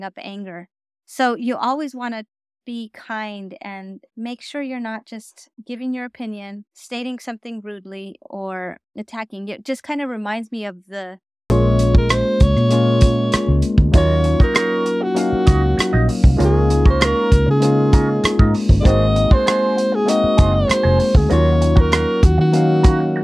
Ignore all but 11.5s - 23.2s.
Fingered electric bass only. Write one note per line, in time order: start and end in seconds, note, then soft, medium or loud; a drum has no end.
11.50 12.22 A#1 medium
12.41 12.54 C#2 medium
12.56 13.29 A#2 medium
13.34 muted fingered electric bass stroke soft
13.48 13.62 C#2 medium
13.78 13.91 D2 medium
13.94 14.34 D#2 medium
14.40 muted fingered electric bass stroke soft
15.32 muted fingered electric bass stroke soft
15.47 15.74 C#2 medium
15.78 muted fingered electric bass stroke soft
15.94 16.07 A#1 medium
16.24 16.37 C2 medium
16.40 17.13 C#2 medium
17.32 17.45 C#2 medium
17.48 18.20 C#3 medium
18.24 muted fingered electric bass stroke soft
18.39 18.53 G#2 medium
18.69 18.83 G1 medium
18.86 19.25 G#1 medium
19.31 muted fingered electric bass stroke soft
20.24 muted fingered electric bass stroke soft
20.39 20.65 F#1 medium
20.85 20.98 F1 medium
21.15 21.28 D2 medium
21.31 22.04 D#2 medium
22.23 22.36 D#2 medium
22.38 23.23 D#3 medium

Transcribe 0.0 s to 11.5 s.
up anger. So you always want to be kind and make sure you're not just giving your opinion, stating something rudely, or attacking. It just kind of reminds me of the